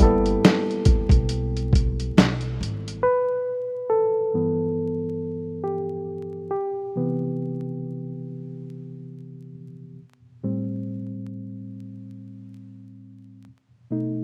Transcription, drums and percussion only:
0.26 closed hi-hat
0.45 snare, closed hi-hat
0.71 closed hi-hat
0.85 kick, closed hi-hat
1.09 kick, closed hi-hat
1.29 closed hi-hat
1.57 closed hi-hat
1.73 kick, closed hi-hat
2.00 closed hi-hat
2.18 snare, closed hi-hat
2.41 closed hi-hat
2.63 closed hi-hat
2.88 closed hi-hat

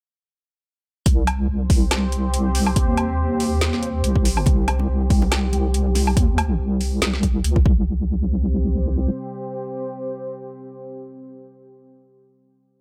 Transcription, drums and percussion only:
1.06 kick, closed hi-hat
1.27 closed hi-hat, low woodblock
1.70 kick, open hi-hat
1.91 snare, closed hi-hat, low woodblock
2.12 closed hi-hat
2.34 closed hi-hat
2.55 open hi-hat
2.67 low woodblock
2.76 kick, closed hi-hat
2.97 closed hi-hat, low woodblock
3.40 open hi-hat
3.61 snare, closed hi-hat
3.73 snare
3.83 closed hi-hat
4.04 closed hi-hat
4.16 kick
4.25 open hi-hat
4.37 low woodblock
4.46 kick, closed hi-hat, low conga
4.68 closed hi-hat, high bongo, low woodblock
4.79 high bongo
5.10 kick, open hi-hat, high conga
5.22 high bongo
5.32 snare, closed hi-hat, low woodblock
5.53 closed hi-hat, high conga
5.74 closed hi-hat
5.95 open hi-hat, high bongo, high conga
6.07 low woodblock
6.17 kick, closed hi-hat
6.38 closed hi-hat, low woodblock
6.81 open hi-hat
7.02 snare, closed hi-hat
7.14 snare
7.23 kick, closed hi-hat
7.44 closed hi-hat
7.56 kick
7.66 kick

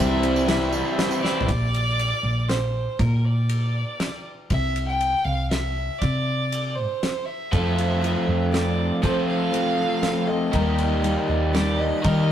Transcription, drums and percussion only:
0.23 ride
0.36 tambourine
0.48 snare, ride, tambourine
0.61 tambourine
0.72 tambourine
0.85 tambourine
0.99 snare, ride
1.11 tambourine
1.24 snare, tambourine
1.41 floor tom
1.49 kick, ride
1.74 ride
1.99 ride
2.49 snare, ride
2.99 kick, ride
3.49 ride
4.00 snare, ride
4.50 kick, ride
4.76 ride
5.01 ride
5.51 snare, ride
6.02 kick, ride
6.52 ride
7.03 snare, ride
7.53 kick, ride
7.78 ride
8.04 ride
8.54 snare, ride
9.03 kick, ride
9.54 ride
10.03 snare, ride
10.53 kick, ride
10.78 ride
11.04 ride
11.55 snare, ride
12.04 kick, ride

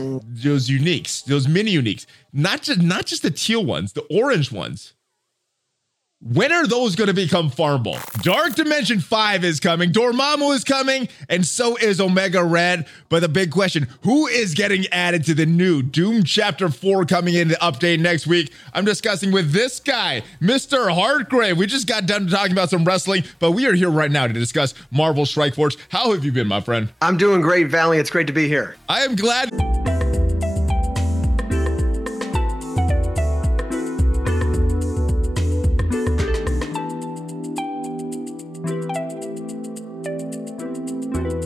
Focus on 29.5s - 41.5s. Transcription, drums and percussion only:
29.58 kick, shaker
29.74 shaker
29.86 cross-stick, open hi-hat, shaker
30.01 cross-stick, shaker
30.14 kick, shaker
30.29 shaker
30.41 open hi-hat, shaker
30.56 shaker
30.68 kick, shaker
30.83 shaker
30.96 snare, open hi-hat, shaker
31.23 kick, shaker
31.39 cross-stick, shaker
31.52 open hi-hat, shaker
31.66 cross-stick, shaker
31.79 kick, shaker
31.94 shaker
32.06 cross-stick, open hi-hat, shaker
32.21 cross-stick, snare, shaker
32.34 kick, shaker
32.49 shaker
32.61 open hi-hat, shaker
32.76 shaker
32.88 kick, shaker
33.04 shaker
33.16 open hi-hat, shaker
33.44 kick, shaker
33.59 cross-stick, shaker
33.72 open hi-hat, shaker
33.86 shaker
33.99 kick, shaker
34.14 shaker
34.26 cross-stick, open hi-hat, shaker
34.41 cross-stick, shaker
34.54 kick, shaker
34.69 shaker
34.81 open hi-hat, shaker
34.96 shaker
35.09 kick, shaker
35.24 shaker
35.36 snare, open hi-hat, shaker
35.52 shaker
35.64 kick, shaker
35.79 cross-stick, shaker
35.92 open hi-hat, shaker
36.07 cross-stick, shaker
36.19 kick, clap, shaker
36.34 snare, shaker
36.47 cross-stick, open hi-hat, shaker
36.62 cross-stick, snare, shaker
36.74 shaker
36.90 shaker
37.02 shaker
37.16 shaker
37.29 shaker
37.44 shaker
37.56 shaker
37.84 shaker
37.99 shaker
38.12 shaker
38.27 shaker
38.39 shaker
38.55 shaker
38.67 shaker
38.82 shaker
38.94 shaker
39.10 shaker
39.22 shaker
39.37 shaker
39.49 shaker
39.64 shaker
39.77 shaker
40.04 shaker
40.19 shaker
40.32 shaker
40.47 shaker
40.59 shaker
40.75 shaker
40.88 shaker
41.02 shaker
41.15 shaker
41.30 shaker
41.42 shaker

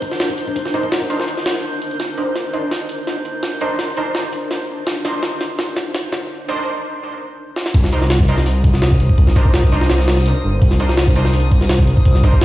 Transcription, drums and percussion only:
0.02 kick, closed hi-hat
0.12 snare
0.20 snare, closed hi-hat
0.29 kick
0.38 closed hi-hat
0.47 kick
0.56 kick, closed hi-hat
0.65 snare
0.74 kick, closed hi-hat
0.83 kick
0.92 snare, closed hi-hat
1.01 kick
1.10 closed hi-hat
1.20 snare
1.28 closed hi-hat
1.37 snare
1.46 snare, closed hi-hat
1.55 snare
1.82 closed hi-hat
1.91 closed hi-hat
2.00 snare, closed hi-hat
2.18 closed hi-hat
2.35 snare, closed hi-hat
2.54 closed hi-hat
2.71 snare, open hi-hat
2.89 closed hi-hat
3.07 snare, closed hi-hat
3.25 closed hi-hat
3.43 snare, closed hi-hat
3.61 closed hi-hat
3.79 snare, closed hi-hat
3.97 closed hi-hat
4.15 snare, closed hi-hat
4.33 closed hi-hat
4.51 snare, closed hi-hat
4.87 snare, closed hi-hat
5.05 snare, closed hi-hat
5.23 snare, closed hi-hat
5.41 snare, closed hi-hat
5.59 snare, open hi-hat
5.76 snare, closed hi-hat
5.95 snare, closed hi-hat
6.12 snare, closed hi-hat
7.56 snare
7.66 snare
7.74 kick, closed hi-hat, crash
7.84 snare
7.92 closed hi-hat
8.02 snare
8.10 snare, closed hi-hat
8.20 kick
8.28 closed hi-hat
8.38 snare
8.46 open hi-hat
8.64 kick, closed hi-hat
8.74 snare
8.82 snare, closed hi-hat
8.92 kick
9.00 closed hi-hat
9.09 kick
9.18 kick, closed hi-hat
9.27 snare
9.36 kick, closed hi-hat
9.45 kick
9.54 snare, closed hi-hat
9.63 kick
9.72 closed hi-hat
9.81 snare
9.90 snare, closed hi-hat
9.99 snare
10.08 snare, closed hi-hat
10.17 snare
10.26 closed hi-hat
10.62 kick, closed hi-hat
10.71 snare
10.80 closed hi-hat
10.89 snare
10.97 snare, closed hi-hat
11.07 kick
11.15 closed hi-hat
11.25 snare
11.33 open hi-hat
11.51 kick, closed hi-hat
11.61 snare
11.69 snare, closed hi-hat
11.79 kick
11.87 closed hi-hat
11.97 kick
12.05 kick, closed hi-hat
12.15 snare
12.23 kick, closed hi-hat
12.33 kick
12.41 snare, closed hi-hat

